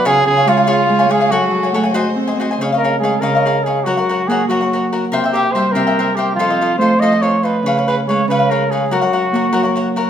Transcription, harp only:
0.05 C#3
0.26 C#3
0.46 G#3
0.89 G#3
1.09 G#3
1.30 F#3
1.51 F#3
1.72 A3
2.16 C4
2.37 C4
2.58 C#3
3.00 G#3
3.21 C#3
3.85 F#3
4.28 A#3
4.49 F#3
5.12 C3
5.54 G3
5.75 C3
6.36 F3
6.78 A3
6.99 F3
7.63 C#3
8.07 G#3
8.28 C#3
8.90 F#3
9.32 A#3
9.53 F#3

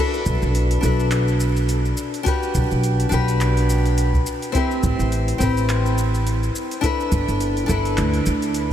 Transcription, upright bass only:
0.26 B1
0.42 B1
0.83 B1
2.55 B1
2.71 B1
3.12 B1
4.83 A1
4.99 A1
5.40 A1
7.12 G1
7.28 G1
7.69 G1
7.98 D2
8.26 D2

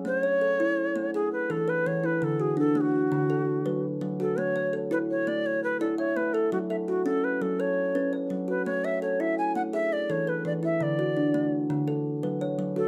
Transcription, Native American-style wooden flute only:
0.07 C5
0.22 C#5
1.15 G#4
1.33 B4
1.51 A4
1.69 B4
1.87 C#5
2.05 B4
2.24 A4
2.41 G#4
2.59 A4
2.77 F#4 G#4
4.21 A4
4.39 C#5
4.92 B4
5.11 C#5
5.28 D5
5.46 C#5
5.64 B4
5.80 A4
5.98 C#5
6.16 B4
6.33 A4
6.52 F#4
6.70 E5
6.88 F#4
7.06 A4
7.24 B4
7.42 A4
7.60 C#5
8.49 B4
8.66 C#5
8.85 E5
9.02 C#5
9.20 E5
9.38 G#5
9.56 F#5
9.74 E5
9.93 D5
10.11 C#5
10.29 B4
10.47 D5
10.65 E5
10.83 D5
12.77 A4

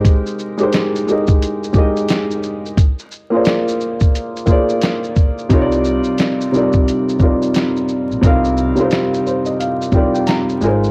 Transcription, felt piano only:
Already playing: G#3 D#4 G4 A#4 C5
0.57 G#3 D#4 G4
0.62 A#4 C5
1.07 G#3 D#4 G4
1.11 A#4 D#5
1.73 G#3 D#4 G4
1.77 A#4 D#5
3.30 A#3 F4 G#4
3.35 C5 D5
4.46 A#3 F4 G#4
4.50 C5 D5
5.49 C3 G3 D#4 F4
5.54 A#4 C#5
5.61 D5
6.52 C3 G3 D#4 F4
6.56 A#4 D5
7.19 C3 G3 D#4 F4
7.23 A#4 D5
8.21 C3 G3 D#4 F4
8.26 A#4 F5
8.75 C3 G3 D#4 F4
8.80 A#4 C5
9.27 C5
9.46 D#5
9.60 F5
9.92 C3 G3 D#4 F4 G5
9.96 A#4 D5
10.14 G5
10.27 A#5
10.61 G#3 D#4 F4 A#4 G#5
10.67 C5

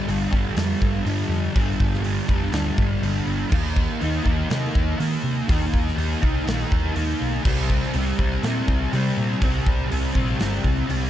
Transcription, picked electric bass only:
0.08 G1
0.32 G1
0.57 F2
0.82 G1
1.06 G2
1.29 F2
1.56 G1
1.80 G1
2.01 G1
2.29 F1
2.52 D2
2.78 G1
3.02 G1
3.26 G1
3.52 D#2
4.02 D#2
4.25 D#2
4.51 C3
4.75 D#2
5.00 D#3
5.24 C3
5.49 D#2
5.73 D#2
5.97 D#2
6.22 C2
6.47 A#1
6.72 D#2
6.96 D#2
7.21 B1
7.45 C2
7.94 C2
8.19 C2
8.43 A#2
8.68 C2
8.93 C3
9.17 A#2
9.42 C2
9.67 C2
9.92 C2
10.15 A#1
10.41 G1
10.64 C2
10.89 C2

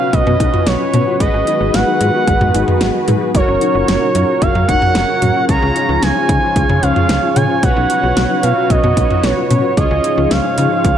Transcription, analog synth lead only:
Already playing: F5
0.13 D#5
0.66 C#5
1.20 D#5
1.74 F#5
3.35 C#5
4.42 F5
4.68 F#5
5.48 A#5
6.02 G#5
6.82 F5
7.36 G#5
7.63 F#5
8.43 F5
8.70 D#5
9.24 C#5
9.77 D#5
10.31 F5

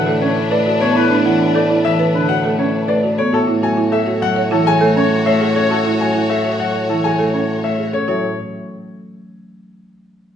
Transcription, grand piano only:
Already playing: F#5
0.22 C#5
0.51 D5
0.81 C#5
0.96 B4
1.25 F#5
1.55 D5
1.85 E5
2.15 B4
2.29 F#5
2.59 C#5
2.88 D5
3.18 C#5
3.34 A4
3.63 G#5
3.92 E5
4.22 F#5
4.52 A4
4.67 G#5
4.97 C#5
5.26 E5
5.56 C#5
5.71 A4
6.01 G#5
6.30 E5
6.59 F#5
6.90 A4
7.04 G#5
7.34 C#5
7.64 E5
7.94 C#5
8.08 C#5

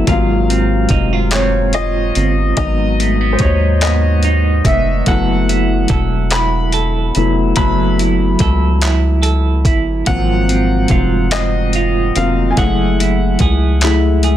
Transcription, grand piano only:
0.08 C3 F#3 A#3 F4 F5
1.33 C#5
1.75 D#5
2.57 F#3 B3 D#4 D#5
3.33 C5
3.41 C#5
3.82 D#5
4.66 E5
5.08 F#3 A3 B3 E4 F#5
6.32 B5
7.17 F#3 A3 B3 E4
7.57 F#3 A3 B3 E4 B5
10.07 F3 F#3 A#3 C4 F#5
11.32 D#5
12.17 F#3 A#3 C4 F4 F5
12.51 G#5
12.58 G#3 A3 E4 F#5
13.84 G#3 A3 E4

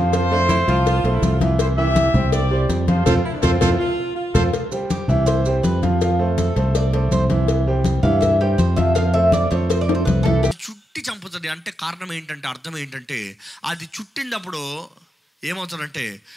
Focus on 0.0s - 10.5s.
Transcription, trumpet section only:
Already playing: F4 C5
1.60 E4 C5
1.78 G4 E5
2.33 G4 D5
2.88 F4 C5
3.06 F4 A4 C5
3.42 F4 A4 C5
3.61 F4 A4 C5
4.35 F4 A4 C5

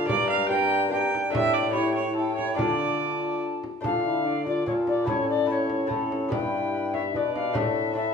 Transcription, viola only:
0.08 D5
0.30 F5
0.49 G5
0.92 G5
1.33 E5
1.54 D5
1.73 C#5
1.95 C#5
2.16 A4
2.36 C#5
2.57 D5
3.84 A4
4.27 D5
4.68 A4
5.07 A4
5.90 C#5
6.33 B4
6.73 B4
6.93 C#5
7.15 D5
7.56 A4
7.96 A4

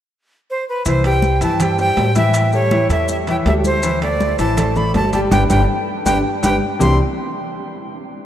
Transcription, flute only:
0.50 C5
0.69 B4
0.87 C5
1.06 G5
1.43 A5
1.62 G5
1.80 G5
2.17 E5
2.54 C#5
2.91 E5
3.11 E5
3.30 G5
3.47 E5
3.66 C5
4.03 D5
4.40 A5
4.77 B5
4.95 A5
5.14 A5
5.32 G5
5.50 G5
6.06 G5
6.44 G5
6.81 C6

